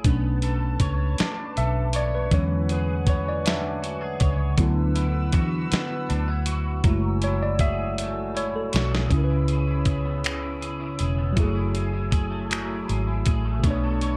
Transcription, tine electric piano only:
0.06 1.15 A3 soft
0.06 1.15 C#4 medium
0.06 1.15 D4 soft
1.58 1.92 E5 loud
1.96 2.13 D5 medium
2.15 2.33 B4 medium
2.33 2.82 D3 medium
2.33 2.82 F#3 soft
2.33 2.83 G#3 soft
2.33 2.83 C#4 medium
2.33 2.68 C#5 medium
2.72 3.09 B4 medium
3.10 3.26 C#5 medium
3.28 3.45 D5 medium
3.47 4.55 E5 medium
4.59 6.81 F#3 medium
4.59 6.81 B3 medium
4.59 6.81 E4 medium
6.85 7.94 G#3 medium
6.85 7.94 A3 medium
6.85 7.95 E4 medium
7.24 7.42 C#5 medium
7.43 7.51 D5 loud
7.61 8.32 E5 loud
8.37 8.55 C#5 medium
8.56 8.72 A4 medium
9.07 11.31 C#3 medium
9.07 11.33 C#4 medium
9.14 11.35 E4 medium
9.14 9.21 A#4 medium
9.24 11.40 B4 medium
11.33 13.57 F#3 medium
11.33 13.59 E4 medium
11.40 13.63 A3 medium
11.40 13.61 G#4 medium
13.60 14.17 B2 medium
13.64 14.17 A3 medium
13.64 14.17 D4 medium
13.71 14.17 C#5 medium

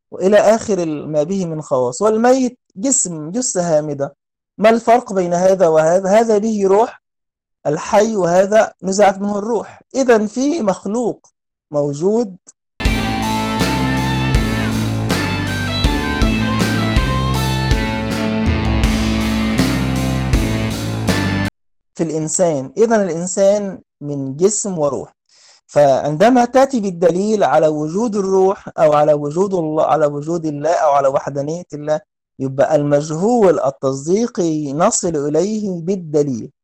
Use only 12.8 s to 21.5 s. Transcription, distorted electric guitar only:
12.86 13.60 A2 loud
13.61 14.34 C3 loud
14.35 14.71 A2 loud
14.72 15.03 A2 medium
15.11 15.84 G2 loud
15.84 16.21 D3 loud
16.22 16.97 A2 medium
16.97 17.71 C3 loud
17.71 18.45 A3 loud
18.46 18.82 A2 medium
18.83 19.57 A2 medium
19.58 20.32 C3 loud
20.33 20.70 A2 medium
20.71 21.01 A2 medium
21.08 21.48 G2 loud

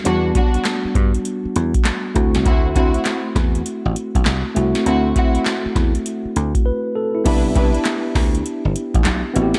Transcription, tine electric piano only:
0.04 2.11 G3 medium
0.04 2.11 B3 medium
0.04 2.12 D4 medium
0.04 2.12 F#4 medium
2.15 4.51 A3 medium
2.15 4.51 C4 medium
2.15 4.52 E4 medium
2.15 4.52 F#4 medium
4.55 6.91 A3 medium
4.55 6.92 C4 medium
4.55 6.62 E4 medium
4.55 6.62 F#4 medium
6.66 6.94 B4 medium
6.95 7.14 A4 medium
7.15 7.25 E4 medium
7.24 9.31 B3 medium
7.24 9.31 D4 medium
7.24 9.32 E4 medium
7.24 9.32 G4 medium
9.34 9.59 B3 medium
9.34 9.59 C4 medium
9.34 9.59 E4 medium
9.34 9.44 F#4 medium
9.43 9.59 G4 medium

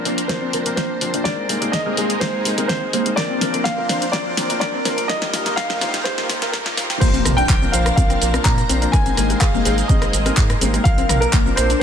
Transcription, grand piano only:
0.00 0.25 D5 medium
0.28 0.73 C5 medium
0.76 1.21 C5 medium
1.24 1.74 D5 medium
1.72 2.22 D#5 loud
2.20 2.65 C5 medium
2.68 3.18 C5 loud
3.16 3.61 D5 loud
3.64 4.14 F5 loud
4.12 4.58 D5 loud
4.60 5.10 D5 loud
5.08 5.53 D#5 loud
5.56 6.06 F5 loud
6.04 6.49 C5 medium
6.52 6.75 A#4 medium
7.00 7.35 C5 medium
7.37 7.74 G5 loud
7.72 7.95 F5 medium
7.96 8.46 F5 loud
8.44 8.94 A#5 loud
8.92 9.42 G#5 loud
9.40 9.90 F5 loud
9.88 10.33 D#5 medium
10.84 11.22 F5 loud
11.20 11.54 A#4 loud
11.56 11.78 C5 medium

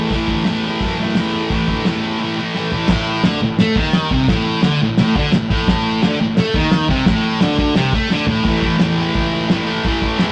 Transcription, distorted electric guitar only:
0.00 0.12 A2 medium
0.00 0.14 E3 medium
0.00 0.16 A3 medium
0.12 0.46 A2 medium
0.12 0.34 E3 loud
0.12 0.29 A3 loud
0.29 0.50 A3 medium
0.34 0.48 E3 medium
0.46 0.81 A2 medium
0.46 0.70 E3 loud
0.46 0.65 A3 loud
0.66 0.86 A3 medium
0.70 0.84 E3 medium
0.82 1.04 A2 medium
0.82 1.01 E3 medium
0.86 0.98 A3 medium
0.99 1.17 E3 medium
0.99 1.18 A3 medium
1.04 1.15 A2 medium
1.15 1.50 A2 medium
1.15 1.36 E3 medium
1.15 1.32 A3 medium
1.33 1.51 E3 medium
1.33 1.53 A3 medium
1.50 1.85 A2 loud
1.50 1.72 E3 medium
1.54 1.67 A3 loud
1.68 1.89 A3 medium
1.73 1.87 E3 medium
1.86 2.18 A2 medium
1.86 2.05 E3 medium
1.90 2.00 A3 medium
2.01 2.23 A3 medium
2.06 2.21 E3 medium
2.19 2.40 A2 medium
2.19 2.38 E3 medium
2.24 2.35 A3 medium
2.36 2.56 E3 medium
2.36 2.58 A3 medium
2.42 2.54 A2 medium
2.55 2.89 A2 medium
2.55 2.75 E3 medium
2.60 2.71 A3 medium
2.72 2.88 A3 medium
2.76 2.91 E3 medium
2.90 3.24 A2 loud
3.26 3.42 D3 medium
3.42 3.56 A2 medium
3.60 3.76 A3 loud
3.76 4.10 D#3 loud
4.12 4.28 C3 loud
4.29 4.62 A2 loud
4.63 4.80 D3 loud
4.82 4.95 A2 medium
4.99 5.16 A2 loud
5.17 5.33 D3 loud
5.34 5.47 A2 medium
5.50 5.67 A2 loud
5.69 6.02 A2 loud
6.03 6.19 D3 loud
6.21 6.34 A2 medium
6.38 6.54 A3 loud
6.55 6.89 D#3 loud
6.89 7.06 C3 loud
7.07 7.41 A2 loud
7.41 7.57 D3 medium
7.58 7.75 D3 loud
7.76 7.92 C3 loud
7.94 8.10 A3 loud
8.11 8.27 D3 loud
8.27 8.43 A2 loud
8.44 8.77 A2 loud
8.44 8.66 E3 medium
8.44 8.61 A3 loud
8.62 8.82 A3 medium
8.66 8.80 E3 medium
8.78 9.48 A2 medium
8.78 9.01 E3 loud
8.82 8.97 A3 loud
8.97 9.53 A3 medium
9.02 9.52 E3 medium
9.49 9.84 A2 medium
9.49 9.71 E3 medium
9.53 9.66 A3 medium
9.67 9.88 A3 medium
9.71 9.85 E3 medium
9.84 10.18 A2 medium
9.84 10.06 E3 loud
9.84 10.01 A3 loud
10.02 10.22 A3 medium
10.07 10.20 E3 medium
10.18 10.32 A2 medium
10.18 10.32 E3 medium
10.18 10.32 A3 loud

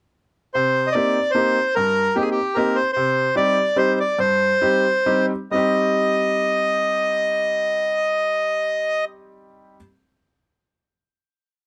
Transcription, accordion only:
0.54 0.89 C5 medium
0.87 0.95 D#5 medium
0.92 1.31 D5 medium
1.31 1.75 C5 medium
1.75 2.17 A#4 medium
2.16 2.23 G4 medium
2.21 2.30 G#4 medium
2.31 2.57 G4 medium
2.55 2.77 A#4 medium
2.76 2.91 C5 medium
2.93 3.35 C5 medium
3.36 3.78 D5 medium
3.78 3.99 C5 medium
4.00 4.20 D5 medium
4.19 5.26 C5 medium
5.52 9.05 D#5 medium

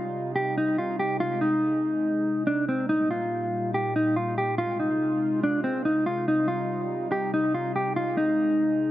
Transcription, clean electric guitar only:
0.00 0.32 F4 medium
0.36 0.54 G4 medium
0.58 0.76 D#4 loud
0.78 0.97 F4 medium
0.99 1.18 G4 medium
1.20 1.39 F4 loud
1.41 2.43 D#4 medium
2.47 2.66 D4 medium
2.69 2.87 C4 medium
2.89 3.08 D#4 loud
3.11 3.70 F4 medium
3.74 3.93 G4 medium
3.96 4.14 D#4 medium
4.16 4.35 F4 medium
4.38 4.56 G4 medium
4.58 4.77 F4 loud
4.80 5.39 D#4 medium
5.43 5.62 D4 medium
5.64 5.83 C4 medium
5.85 6.04 D#4 medium
6.06 6.25 F4 medium
6.28 6.46 D#4 loud
6.48 7.08 F4 medium
7.12 7.30 G4 medium
7.34 7.52 D#4 loud
7.54 7.73 F4 medium
7.76 7.94 G4 medium
7.96 8.15 F4 loud
8.17 8.91 D#4 medium

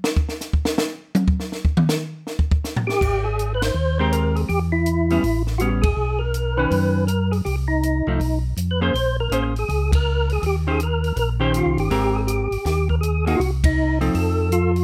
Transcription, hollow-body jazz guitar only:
4.00 4.47 G#3 medium
4.00 4.47 C4 medium
4.00 4.47 G4 medium
4.00 4.47 A#4 medium
5.11 5.22 G3 medium
5.11 5.22 B3 medium
5.11 5.23 C#4 medium
5.61 5.82 G3 medium
5.61 5.82 B3 medium
5.61 5.82 C#4 medium
6.57 7.05 D#3 medium
6.57 7.06 C#4 medium
8.07 8.19 F3 medium
8.07 8.19 A3 medium
8.07 8.19 D#4 medium
8.81 8.93 A#3 medium
8.81 8.93 C#4 medium
8.81 8.93 G#4 medium
8.81 8.93 C5 medium
9.32 9.53 A#3 soft
9.32 9.53 C#4 medium
9.32 9.53 G#4 medium
9.32 9.53 C5 medium
10.67 10.78 D#3 medium
10.67 10.79 C#4 medium
10.67 10.79 G4 medium
10.67 10.79 C5 medium
11.40 11.88 D#3 medium
11.40 11.88 C#4 medium
11.40 11.88 G4 medium
11.40 11.89 C5 medium
11.90 12.47 G#3 medium
11.90 12.47 C4 medium
11.90 12.47 G4 medium
11.90 12.47 A#4 medium
13.27 13.38 A#3 medium
13.27 13.39 D#4 medium
13.27 13.39 F#4 medium
14.01 14.48 F3 medium
14.01 14.49 C4 medium
14.01 14.49 D#4 medium
14.01 14.49 A4 medium

